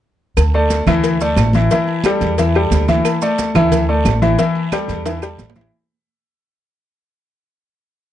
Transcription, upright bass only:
0.37 0.84 D2 loud
0.87 1.34 D2 medium
1.37 1.67 A1 loud
2.21 2.68 E2 medium
2.71 3.01 D2 medium
3.55 4.02 D2 medium
4.05 4.35 A1 medium
4.88 5.35 E2 medium
5.38 5.68 A1 medium

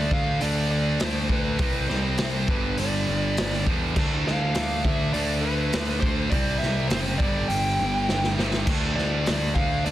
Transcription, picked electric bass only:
0.12 0.39 D2 medium
0.42 0.97 D2 medium
1.02 1.56 D2 loud
1.59 1.87 C2 medium
1.89 2.17 C2 medium
2.19 2.47 C2 medium
2.48 2.76 G1 medium
2.79 3.06 G1 medium
3.08 3.36 G1 loud
3.39 3.66 G1 medium
3.67 3.94 E2 loud
3.96 4.24 D2 loud
4.27 4.54 D2 loud
4.55 4.83 D2 medium
4.85 5.12 D2 medium
5.15 5.69 D2 medium
5.74 6.29 D2 medium
6.32 6.60 C2 medium
6.63 6.90 C2 medium
6.90 7.18 F#1 medium
7.20 7.48 G1 medium
7.50 7.77 G1 medium
7.80 8.07 G1 loud
8.09 8.37 G1 loud
8.38 8.66 G1 medium
8.68 8.95 D2 medium
8.97 9.25 D2 loud
9.27 9.54 D2 medium
9.56 9.83 D2 medium
9.86 9.91 D2 medium

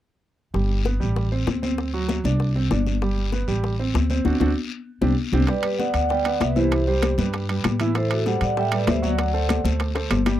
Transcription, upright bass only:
0.54 0.97 G1 medium
1.00 1.44 A1 medium
1.47 2.19 D2 medium
2.24 2.67 C2 medium
2.71 3.42 G1 medium
3.48 3.91 A1 medium
3.94 4.23 D2 medium
4.25 4.36 D2 medium
4.40 4.52 D2 medium
5.01 5.13 C2 medium
5.32 5.44 C2 medium
5.94 6.37 D2 medium
6.41 7.12 C2 medium
7.18 7.61 G2 medium
7.64 8.36 A2 medium
8.41 8.84 A2 medium
8.88 9.59 D2 medium
9.64 10.07 D2 medium
10.10 10.39 G1 medium

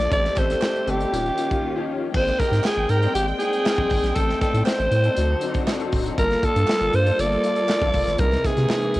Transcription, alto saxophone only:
0.00 0.12 D5 loud
0.13 0.40 D5 loud
0.39 0.92 C5 medium
0.90 1.90 G4 medium
2.16 2.41 C5 loud
2.39 2.65 A#4 medium
2.66 2.92 G#4 loud
2.90 3.15 A#4 loud
3.15 3.27 G4 medium
3.39 4.16 G#4 loud
4.15 4.40 A4 medium
4.41 4.64 A4 medium
4.66 5.63 C5 loud
6.19 6.47 A#4 loud
6.45 6.97 A4 loud
6.95 7.22 C5 loud
7.20 8.21 D5 loud
8.19 8.48 A#4 medium
8.46 9.00 G#4 medium

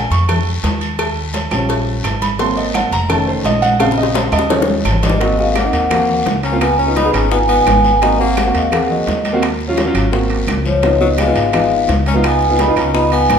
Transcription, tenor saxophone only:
5.04 5.20 G3 medium
5.21 5.37 F#3 medium
5.39 5.55 G#3 medium
5.56 5.72 A#3 medium
5.73 5.90 A#3 medium
5.91 6.23 A#3 medium
6.43 6.60 C#4 medium
6.61 6.77 B3 medium
6.79 6.95 C#4 medium
6.96 7.13 D#4 medium
7.13 7.30 C#4 medium
7.31 7.39 B3 medium
7.49 7.98 B3 medium
8.02 8.18 D#4 medium
8.20 8.53 A#3 medium
8.55 8.71 G#3 medium
8.72 8.89 A#3 medium
8.90 9.39 F#3 medium
10.66 10.99 F3 medium
11.01 11.09 F#3 medium
11.18 11.51 G#3 medium
11.54 11.87 G#3 medium
12.07 12.15 C#4 medium
12.25 12.57 B3 medium
12.60 12.76 D#4 medium
12.77 12.93 C#4 medium
12.94 13.11 D#4 medium
13.12 13.38 B3 medium

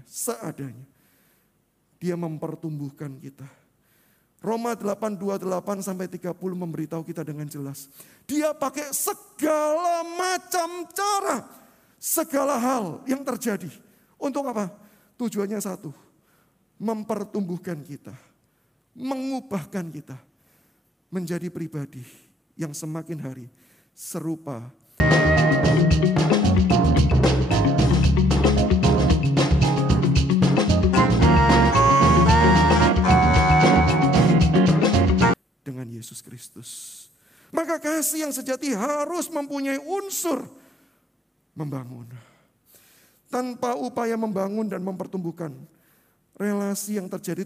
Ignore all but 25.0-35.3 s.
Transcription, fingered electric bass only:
25.00 25.19 D#3 medium
25.25 25.34 D#2 medium
25.37 25.48 D#3 medium
25.51 muted fingered electric bass stroke soft
25.65 26.05 D#3 medium
26.17 26.28 D#3 loud
26.44 26.54 F#2 loud
26.70 muted fingered electric bass stroke soft
26.84 26.94 D#2 medium
26.97 27.08 C#2 loud
27.11 27.41 C2 loud
27.51 27.61 G#1 medium
27.78 28.60 C#2 loud
28.84 28.94 C#2 medium
28.98 29.07 C#2 medium
29.23 29.44 C#3 medium
29.51 29.61 C#2 medium
29.62 29.73 C#3 medium
29.75 muted fingered electric bass stroke soft
29.90 30.31 C#3 medium
30.42 30.53 C#3 loud
30.68 30.79 F2 medium
30.95 muted fingered electric bass stroke soft
31.09 31.19 A#1 loud
31.23 31.33 D#2 loud
31.37 31.67 C#2 loud
31.75 31.86 A#1 medium
32.02 32.84 D#2 medium
33.10 33.20 D#2 medium
33.23 33.33 D#2 medium
33.49 33.70 D#3 medium
33.76 33.86 D#2 medium
33.89 34.00 D#3 medium
34.04 muted fingered electric bass stroke soft
34.15 34.56 D#3 medium
34.67 34.78 D#3 loud
34.94 35.05 F#2 loud
35.20 muted fingered electric bass stroke soft

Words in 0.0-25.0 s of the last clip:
seadanya. Dia mempertumbuhkan kita. Roma 8, 28 sampai 30 memberitahu kita dengan jelas. Dia pakai segala macam cara. Segala hal yang terjadi. Untuk apa? Tujuannya satu. Mempertumbuhkan kita. Mengubahkan kita. Menjadi pribadi yang semakin hari serupa